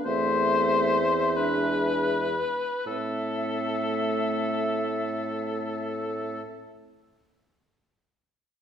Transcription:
X:1
M:6/8
L:1/8
Q:3/8=41
K:Am
V:1 name="Flute"
e4- e z | e6- | e6 |]
V:2 name="Oboe"
c3 B3 | A6- | A6 |]
V:3 name="Clarinet"
C3 D2 z | C6- | C6 |]
V:4 name="French horn"
A,2 z ^G,2 z | A,6- | A,6 |]
V:5 name="Bassoon" clef=bass
E,,4- E,, z | A,,6- | A,,6 |]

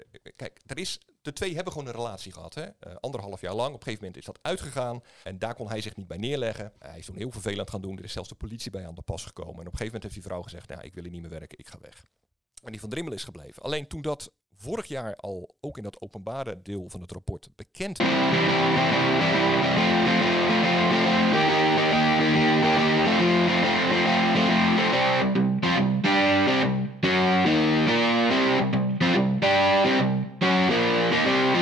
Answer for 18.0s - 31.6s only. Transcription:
X:1
M:4/4
L:1/8
Q:"Swing" 1/4=141
K:F
V:1 name="Overdriven electric guitar"
[C,E,G,CE] [C,E,G,CE] [C,E,G,CE] [C,E,G,CE] [C,E,G,CE] [C,E,G,CE] [C,E,G,CE] [C,E,G,CE] | [F,A,CF] [F,A,CF] [F,A,CF] [F,A,CF] [F,A,CF] [F,A,CF] [F,A,CF] [_E,B,_EG] | [_E,B,_EG] [E,B,EG] [E,B,EG] [E,B,EG] [E,B,EG] [E,B,EG] [E,B,EG] [F,A,CF] | [F,A,CF] [F,A,CF] [F,A,CF] [F,A,CF] [F,A,CF] [F,A,CF] [F,A,CF] [F,A,CF] |
[C,G,C] [C,G,] [C,G,] [F,CF] [C,G,] [G,DG]2 [C,G,C] | [C,G,] z [^F,^C^F]2 [_E,B,_E]2 [B,=FB]2 | [C,G,C] [C,G,] [C,G,] [F,CF] [C,G,] [G,DG]2 [C,G,C] | [C,G,] z [^F,_D^F] [B,,=F,B,]2 [_E,B,_E] [C,G,C] [F,C=F] |]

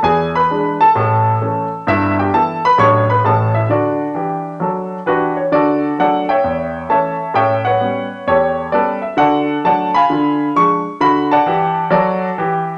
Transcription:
X:1
M:4/4
L:1/8
Q:"Swing" 1/4=131
K:A
V:1 name="Grand piano"
[Gg] [Bb]2 [Aa]4- [Aa] | [K:D] [Ee] [Gg] [Aa] [Bb] [cc'] [Bb] [Aa] [Ee] | [Dd]6 [DFB] c | [FAd]2 [Adf] [ceg]3 [cea]2 |
[ceg] [Bcf]3 [GAc]2 [ABd] e | [Adf]2 [dfa] [=f^gb]3 c'2 | b [dfa]3 [FAd]2 z2 |]
V:2 name="Grand piano" clef=bass
[E,,E,]2 [E,G,D]2 [A,,,A,,]2 [E,A,C]2 | [K:D] [G,,,G,,]2 [E,B,E]2 [A,,,A,,F,A,D]2 [A,,,A,,E,A,C]2 | [D,F]2 [E,G]2 [F,A]2 [E,G]2 | D,2 [F,A,D]2 E,,2 [E,A,C]2 |
[A,,C]2 [G,B,C]2 E,,2 [G,B,C]2 | [D,F]2 [F,A,D]2 [D,=F]2 [=F,_A,D]2 | [D,F]2 [E,G]2 F,2 [E,G]2 |]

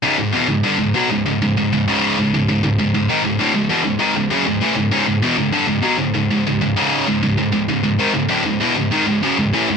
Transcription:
X:1
M:4/4
L:1/16
Q:1/4=98
K:C#m
V:1 name="Distorted electric guitar" clef=bass
[C,,G,,] [C,,G,,] [E,,B,,] [C,,G,,] [=G,,=D,] [C,,^G,,] [B,,F,] [C,,G,,] [C,,G,,] [C,,G,,] [C,,G,,] [C,,G,,] [C,,G,,C,]2 [C,,G,,] [C,,G,,] | [C,,G,,] [C,,G,,] [C,,G,,] [C,,G,,] [G,,D,] [C,,G,,] [=D,,A,,] [C,,G,,] [E,,B,,] [C,,G,,] [G,,^D,] [C,,G,,] [F,,C,] [C,,G,,] [A,,E,] [C,,G,,] | [C,,G,,] [C,,G,,] [E,,B,,] [C,,G,,] [=G,,=D,] [C,,^G,,] [B,,F,] [C,,G,,] [C,,G,,] [C,,G,,] [C,,G,,] [C,,G,,] [C,,G,,C,]2 [C,,G,,] [C,,G,,] | [C,,G,,] [C,,G,,] [C,,G,,] [C,,G,,] [G,,D,] [C,,G,,] [=D,,A,,] [C,,G,,] [E,,B,,] [C,,G,,] [G,,^D,] [C,,G,,] [F,,C,] [C,,G,,] [A,,E,] [C,,G,,] |]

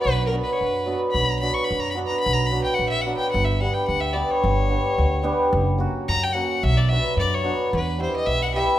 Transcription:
X:1
M:2/4
L:1/16
Q:"Swing 16ths" 1/4=109
K:Bm
V:1 name="Fiddle"
B2 ^A B/2 c/2 B3 z | b ^a b c' b a b a | b ^a b g f e f g | f e f g f e d c- |
c8- | c z3 ^a g f2 | e d e2 d c3 | [K:Em] B2 c ^d e f e2 |]
V:2 name="Hammered dulcimer"
z2 [F,B,DF]2 z2 [F,B,DF]2 | z2 [F,B,DF]2 z2 [F,B,DF]2 | z2 [F,B,DF]2 z2 [F,B,DF]2 | z2 [G,B,DG]2 z2 [G,B,DG]2 |
z2 [G,B,DG]2 z2 [G,B,DG]2 | z2 [F,^A,CF]2 z2 [F,A,CF]2 | z2 [F,B,DF]2 z2 [F,B,DF]2 | [K:Em] z2 [G,B,EG]2 z2 [G,B,EG]2 |]
V:3 name="Upright bass" clef=bass
B,,,4 F,,4 | B,,,4 F,,4 | B,,,4 ^A,,,4 | G,,,4 D,,4 |
G,,,4 D,,4 | F,,,4 F,,4 | B,,,4 F,,4 | [K:Em] E,,4 B,,,4 |]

